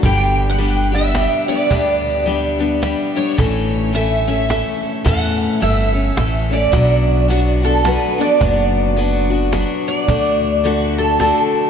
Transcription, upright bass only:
X:1
M:3/4
L:1/8
Q:"Swing" 1/4=108
K:Glyd
V:1 name="Upright bass" clef=bass
G,,,6 | D,,6 | A,,,6 | E,,2 G,,,2 A,,,2 |
B,,,6 | F,,,6 | D,,6 |]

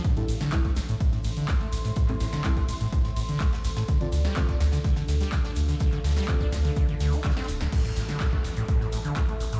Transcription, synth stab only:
X:1
M:4/4
L:1/16
Q:1/4=125
K:Am
V:1 name="Synth stab"
z [G,CEA] z2 [G,CEA]2 z8 z2 | z [G,CEA]2 z [G,CEA] z8 z3 | z [CFAd] z2 [CFAd]2 z8 z2 | z4 [CFAd] z8 z3 |
z16 |]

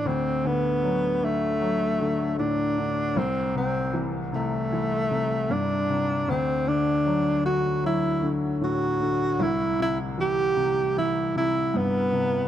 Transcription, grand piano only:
X:1
M:4/4
L:1/8
Q:1/4=77
K:Dmix
V:1 name="Grand piano" clef=bass
D,, D, F, D, F, D, A,, D, | C,, C, E, C, E, C, G,, C, | D,, D, F, D, F, D, A,, D, | C,, C, E, C, E, C, G,, C, |]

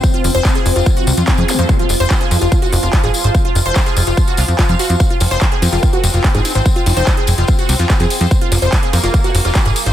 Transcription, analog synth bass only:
X:1
M:4/4
L:1/16
Q:1/4=145
K:Fm
V:1 name="Analog synth bass" clef=bass
z2 F,,, F,,, z2 F,,, F,,, z2 C,, F,, z F,, z F,, | z2 F,,, F,,, z2 F,, F,,, z2 F,,, F,,, z A,,, z A,,, | z2 F,,, F,,, z2 F,,, F,,, z2 C,, F,, z F,, z F,, | z2 F,,, F,,, z2 F,, F,,, z2 F,,, F,,, z A,,, z A,,, |
z2 F,,, F,,, z2 F,,, F,,, z2 C,, F,, z F,, z F,, | z2 F,,, F,,, z2 F,, F,,, z2 F,,, F,,, z A,,, z A,,, |]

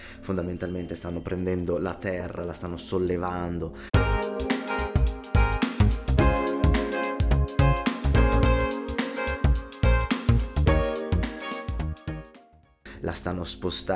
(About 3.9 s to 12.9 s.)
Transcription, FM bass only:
X:1
M:4/4
L:1/16
Q:"Swing 16ths" 1/4=107
K:Ab
V:1 name="FM bass" clef=bass
A,,,2 z C,, z2 C,, C,, z2 A,,,2 z A,, z C,, | D,, z2 E,, z4 D,, z D, z2 D,, B,,, =A,,, | B,,,2 z D,, z2 D,, D,, z2 B,,,2 z B,, z =D,, | E,, z2 F,, z4 E,, z E, z2 E,, D,, =D,, |]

